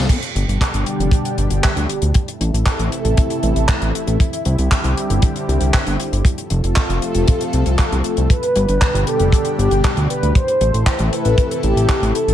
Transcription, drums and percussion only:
0.09 kick, closed hi-hat, crash
0.22 closed hi-hat
0.36 closed hi-hat
0.49 closed hi-hat
0.61 kick, clap, closed hi-hat
0.74 closed hi-hat
0.86 closed hi-hat
1.00 closed hi-hat
1.11 kick, closed hi-hat
1.25 closed hi-hat
1.38 closed hi-hat
1.50 closed hi-hat
1.64 kick, clap, closed hi-hat
1.77 closed hi-hat
1.89 closed hi-hat
2.02 closed hi-hat
2.14 kick, closed hi-hat
2.28 closed hi-hat
2.41 closed hi-hat
2.54 closed hi-hat
2.66 kick, clap, closed hi-hat
2.79 closed hi-hat
2.92 closed hi-hat
3.05 closed hi-hat
3.17 kick, closed hi-hat
3.30 closed hi-hat
3.43 closed hi-hat
3.56 closed hi-hat
3.68 kick, clap, closed hi-hat
3.82 closed hi-hat
3.95 closed hi-hat
4.07 closed hi-hat
4.20 kick, closed hi-hat
4.33 closed hi-hat
4.45 closed hi-hat
4.58 closed hi-hat
4.71 kick, clap, closed hi-hat
4.84 closed hi-hat
4.97 closed hi-hat
5.10 closed hi-hat
5.22 kick, closed hi-hat
5.36 closed hi-hat
5.49 closed hi-hat
5.61 closed hi-hat
5.74 kick, clap, closed hi-hat
5.87 closed hi-hat
6.00 closed hi-hat
6.13 closed hi-hat
6.25 kick, closed hi-hat
6.38 closed hi-hat
6.50 closed hi-hat
6.64 closed hi-hat
6.76 kick, clap, closed hi-hat
6.90 closed hi-hat
7.02 closed hi-hat
7.15 closed hi-hat
7.28 kick, closed hi-hat
7.41 closed hi-hat
7.53 closed hi-hat
7.66 closed hi-hat
7.79 kick, clap, closed hi-hat
7.92 closed hi-hat
8.04 closed hi-hat
8.17 closed hi-hat
8.30 kick, closed hi-hat
8.43 closed hi-hat
8.56 closed hi-hat
8.69 closed hi-hat
8.81 kick, clap, closed hi-hat
8.95 closed hi-hat
9.07 closed hi-hat
9.20 closed hi-hat
9.32 kick, closed hi-hat
9.45 closed hi-hat
9.59 closed hi-hat
9.71 closed hi-hat
9.84 kick, clap, closed hi-hat
9.97 closed hi-hat
10.10 closed hi-hat
10.23 closed hi-hat
10.35 kick, closed hi-hat
10.48 closed hi-hat
10.61 closed hi-hat
10.74 closed hi-hat
10.86 kick, clap, closed hi-hat
10.99 closed hi-hat
11.13 closed hi-hat
11.25 closed hi-hat
11.38 kick, closed hi-hat
11.51 closed hi-hat
11.63 closed hi-hat
11.77 closed hi-hat
11.89 kick, clap, closed hi-hat
12.03 closed hi-hat
12.15 closed hi-hat
12.28 closed hi-hat

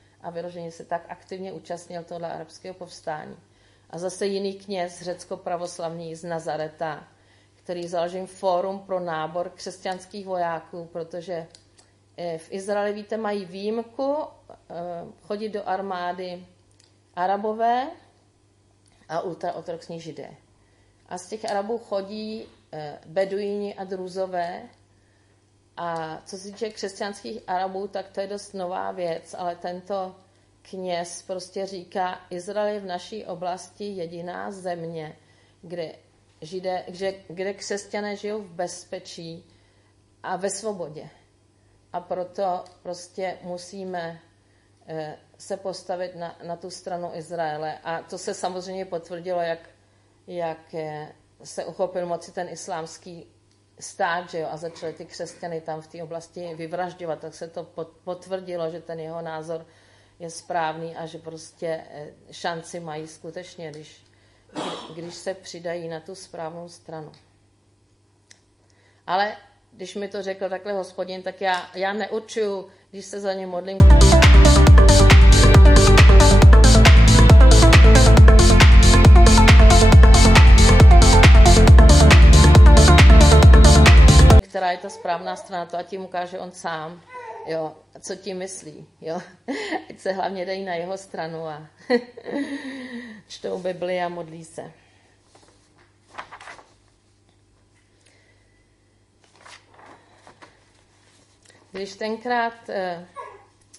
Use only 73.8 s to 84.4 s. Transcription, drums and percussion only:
73.90 closed hi-hat
74.01 open hi-hat
74.12 closed hi-hat
74.23 kick, clap, closed hi-hat
74.34 closed hi-hat
74.45 open hi-hat
74.56 closed hi-hat
74.67 kick, closed hi-hat
74.78 cross-stick, closed hi-hat
74.89 open hi-hat
75.00 closed hi-hat
75.11 kick, clap, closed hi-hat
75.21 closed hi-hat
75.32 open hi-hat
75.43 cross-stick, closed hi-hat
75.54 kick, closed hi-hat
75.65 closed hi-hat
75.76 cross-stick, open hi-hat
75.87 closed hi-hat
75.98 kick, clap, closed hi-hat
76.09 cross-stick, closed hi-hat
76.20 open hi-hat
76.31 closed hi-hat
76.42 kick, closed hi-hat
76.53 cross-stick, closed hi-hat
76.64 open hi-hat
76.75 closed hi-hat
76.86 kick, clap, closed hi-hat
76.97 closed hi-hat
77.08 open hi-hat
77.19 cross-stick, closed hi-hat
77.30 kick, closed hi-hat
77.40 closed hi-hat
77.51 open hi-hat
77.62 closed hi-hat
77.73 kick, clap, closed hi-hat
77.84 closed hi-hat
77.95 open hi-hat
78.06 closed hi-hat
78.17 kick, closed hi-hat
78.28 cross-stick, closed hi-hat
78.39 open hi-hat
78.50 closed hi-hat
78.61 kick, clap, closed hi-hat
78.72 closed hi-hat
78.83 open hi-hat
78.94 cross-stick, closed hi-hat
79.05 kick, closed hi-hat
79.16 closed hi-hat
79.26 cross-stick, open hi-hat
79.38 closed hi-hat
79.48 kick, clap, closed hi-hat
79.59 cross-stick, closed hi-hat
79.70 open hi-hat
79.81 closed hi-hat
79.92 kick, closed hi-hat
80.03 cross-stick, closed hi-hat
80.14 open hi-hat
80.25 closed hi-hat
80.36 kick, clap, closed hi-hat
80.47 closed hi-hat
80.58 open hi-hat
80.69 cross-stick, closed hi-hat
80.80 kick, closed hi-hat
80.91 closed hi-hat
81.02 open hi-hat
81.13 closed hi-hat
81.24 kick, clap, closed hi-hat
81.35 closed hi-hat
81.46 open hi-hat
81.57 closed hi-hat
81.67 kick, closed hi-hat
81.78 cross-stick, closed hi-hat
81.89 open hi-hat
82.00 closed hi-hat
82.11 kick, clap, closed hi-hat
82.22 closed hi-hat
82.33 open hi-hat
82.44 cross-stick, closed hi-hat
82.55 kick, closed hi-hat
82.66 closed hi-hat
82.77 cross-stick, open hi-hat
82.88 closed hi-hat
82.99 kick, clap, closed hi-hat
83.10 cross-stick, closed hi-hat
83.21 open hi-hat
83.32 closed hi-hat
83.43 kick, closed hi-hat
83.53 cross-stick, closed hi-hat
83.64 open hi-hat
83.75 closed hi-hat
83.86 kick, clap, closed hi-hat
83.97 closed hi-hat
84.08 kick, open hi-hat
84.19 cross-stick, closed hi-hat
84.30 kick, closed hi-hat

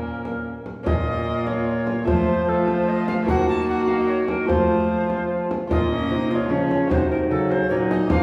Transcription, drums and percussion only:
0.25 frame drum
0.66 frame drum
0.86 frame drum
1.47 frame drum
1.87 frame drum
2.07 frame drum
2.68 frame drum
3.08 frame drum
3.28 frame drum
3.88 frame drum
4.28 frame drum
4.49 frame drum
5.10 frame drum
5.51 frame drum
5.71 frame drum
6.31 frame drum
6.71 frame drum
6.91 frame drum
7.52 frame drum
7.91 frame drum
8.10 frame drum

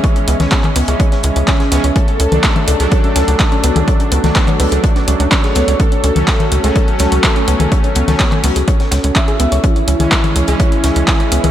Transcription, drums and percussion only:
0.04 kick, closed hi-hat
0.16 closed hi-hat
0.28 closed hi-hat
0.40 snare, closed hi-hat, low conga
0.52 kick, snare, clap, closed hi-hat
0.64 clap, closed hi-hat, low conga
0.76 closed hi-hat, open hi-hat
0.88 closed hi-hat
1.00 kick, closed hi-hat
1.12 snare, closed hi-hat
1.23 closed hi-hat
1.36 closed hi-hat
1.48 kick, snare, clap, closed hi-hat
1.60 snare, closed hi-hat
1.72 snare, closed hi-hat
1.84 closed hi-hat
1.96 kick, closed hi-hat
2.08 closed hi-hat
2.20 closed hi-hat
2.32 closed hi-hat, low conga
2.43 kick, snare, clap, closed hi-hat
2.56 closed hi-hat, low conga
2.68 closed hi-hat
2.80 closed hi-hat
2.91 kick, closed hi-hat
3.04 closed hi-hat
3.16 snare, closed hi-hat
3.28 closed hi-hat
3.39 kick, snare, clap, closed hi-hat
3.52 closed hi-hat
3.63 closed hi-hat
3.76 closed hi-hat, low conga
3.88 kick, closed hi-hat
4.00 closed hi-hat
4.12 closed hi-hat
4.24 snare, closed hi-hat, low conga
4.35 kick, snare, clap, closed hi-hat
4.48 clap, closed hi-hat, low conga
4.60 closed hi-hat, open hi-hat
4.72 closed hi-hat
4.84 kick, closed hi-hat
4.96 snare, closed hi-hat
5.08 closed hi-hat
5.20 closed hi-hat
5.32 kick, snare, clap, closed hi-hat
5.44 snare, closed hi-hat
5.55 snare, closed hi-hat
5.68 closed hi-hat
5.80 kick, closed hi-hat
5.92 closed hi-hat
6.04 closed hi-hat
6.16 closed hi-hat, low conga
6.28 kick, snare, clap, closed hi-hat
6.40 closed hi-hat, low conga
6.52 closed hi-hat
6.64 closed hi-hat
6.76 kick, closed hi-hat
6.88 closed hi-hat
6.99 snare, closed hi-hat
7.12 closed hi-hat
7.24 kick, snare, clap, closed hi-hat
7.36 closed hi-hat
7.48 closed hi-hat
7.60 closed hi-hat, low conga
7.72 kick, closed hi-hat
7.84 closed hi-hat
7.95 closed hi-hat
8.08 snare, closed hi-hat, low conga
8.19 kick, snare, clap, closed hi-hat
8.32 clap, closed hi-hat, low conga
8.44 closed hi-hat, open hi-hat
8.56 closed hi-hat
8.68 kick, closed hi-hat
8.80 snare, closed hi-hat
8.91 snare, closed hi-hat
9.04 closed hi-hat
9.16 kick, clap, closed hi-hat
9.28 closed hi-hat
9.40 closed hi-hat
9.52 closed hi-hat
9.64 kick, closed hi-hat
9.76 closed hi-hat
9.88 closed hi-hat
10.00 closed hi-hat, low conga
10.11 kick, snare, clap, closed hi-hat
10.24 closed hi-hat, low conga
10.36 closed hi-hat
10.47 closed hi-hat
10.60 kick, closed hi-hat
10.72 closed hi-hat
10.84 snare, closed hi-hat
10.96 closed hi-hat
11.08 kick, snare, clap, closed hi-hat
11.20 closed hi-hat
11.32 closed hi-hat
11.44 closed hi-hat, low conga

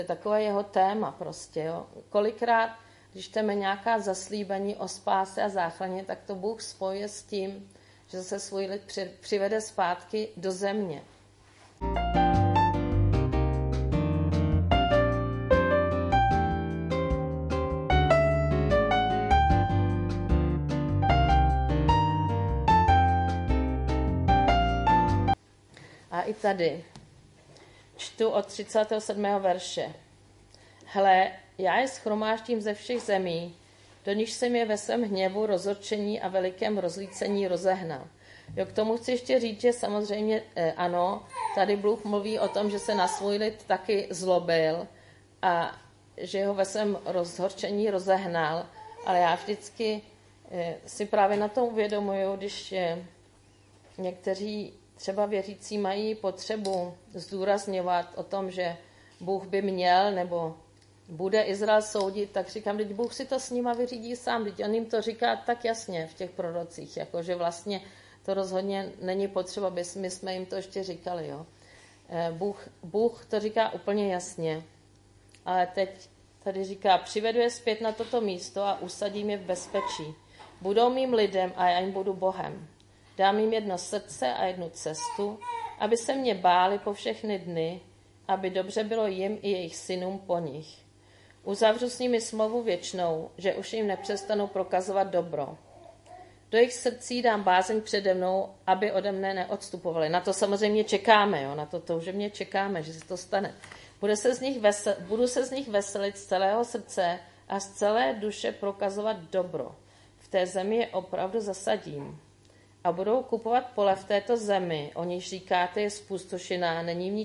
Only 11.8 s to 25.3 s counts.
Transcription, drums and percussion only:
11.94 closed hi-hat
12.13 closed hi-hat
12.33 kick, cross-stick, closed hi-hat
12.53 closed hi-hat
12.73 closed hi-hat
12.93 closed hi-hat
13.13 kick, cross-stick, closed hi-hat
13.33 closed hi-hat
13.53 closed hi-hat
13.72 cross-stick, closed hi-hat
13.92 kick, closed hi-hat
14.13 closed hi-hat
14.33 cross-stick, closed hi-hat
14.52 closed hi-hat
14.72 kick, closed hi-hat
14.92 cross-stick, closed hi-hat
15.12 closed hi-hat
15.32 closed hi-hat
15.52 kick, cross-stick, closed hi-hat
15.71 closed hi-hat
15.91 closed hi-hat
16.11 closed hi-hat
16.31 kick, cross-stick, closed hi-hat
16.51 closed hi-hat
16.70 closed hi-hat
16.90 cross-stick, closed hi-hat
17.10 kick, closed hi-hat
17.31 closed hi-hat
17.50 cross-stick, closed hi-hat
17.70 closed hi-hat
17.90 kick, closed hi-hat
18.10 cross-stick
18.30 closed hi-hat
18.50 closed hi-hat
18.70 kick, cross-stick, closed hi-hat
18.90 closed hi-hat
19.10 closed hi-hat
19.30 closed hi-hat
19.50 kick, cross-stick, closed hi-hat
19.69 closed hi-hat
19.89 closed hi-hat
20.09 cross-stick, closed hi-hat
20.29 kick, closed hi-hat
20.49 closed hi-hat
20.69 cross-stick, closed hi-hat
20.89 closed hi-hat
21.09 kick, closed hi-hat
21.29 cross-stick, closed hi-hat
21.49 closed hi-hat
21.69 closed hi-hat
21.88 kick, cross-stick, closed hi-hat
22.08 closed hi-hat
22.28 closed hi-hat
22.48 closed hi-hat
22.68 kick, cross-stick, closed hi-hat
22.88 closed hi-hat
23.08 closed hi-hat
23.28 cross-stick, closed hi-hat
23.48 kick, closed hi-hat
23.68 closed hi-hat
23.88 cross-stick, closed hi-hat
24.08 closed hi-hat
24.28 kick, closed hi-hat
24.48 cross-stick
24.68 closed hi-hat
24.88 closed hi-hat
25.08 kick, cross-stick, closed hi-hat
25.27 closed hi-hat

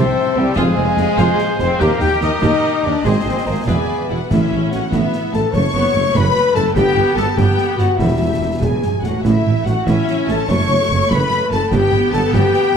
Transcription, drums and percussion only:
0.56 concert bass drum, snare
0.97 snare
1.18 concert bass drum, snare
1.39 snare
1.59 snare
1.80 concert bass drum, snare
2.00 snare
2.21 snare
2.42 concert bass drum, snare
3.05 concert bass drum, snare
3.68 concert bass drum, snare
4.31 concert bass drum, snare, crash
4.72 snare
4.92 concert bass drum, snare
5.13 snare
5.34 snare
5.54 concert bass drum, snare
6.15 concert bass drum, snare
6.35 snare
6.55 snare
6.76 concert bass drum, snare, crash
7.17 snare
7.38 concert bass drum, snare
7.58 snare
7.79 snare
7.99 concert bass drum, snare
8.61 concert bass drum, snare
8.82 snare
9.04 snare
9.25 concert bass drum, snare, crash
9.66 snare
9.87 concert bass drum, snare
10.08 snare
10.28 snare
10.49 concert bass drum, snare
11.11 concert bass drum, snare
11.31 snare
11.52 snare
11.71 concert bass drum, snare, crash
12.13 snare
12.33 concert bass drum, snare
12.54 snare

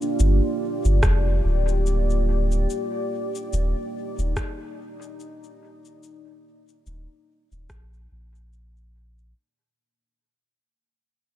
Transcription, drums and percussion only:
0.01 shaker
0.20 shaker
0.85 shaker
1.03 kick, cross-stick, shaker
1.68 shaker
1.86 shaker
2.10 shaker
2.52 shaker
2.70 shaker
3.35 shaker
3.53 shaker
4.19 shaker
4.37 kick, cross-stick, shaker
5.02 shaker
5.20 shaker
5.44 shaker
5.85 shaker
6.03 shaker
6.68 shaker
6.86 shaker
7.52 shaker
7.70 kick, cross-stick, shaker
7.93 shaker
8.35 shaker
8.53 shaker
8.77 shaker
9.18 shaker

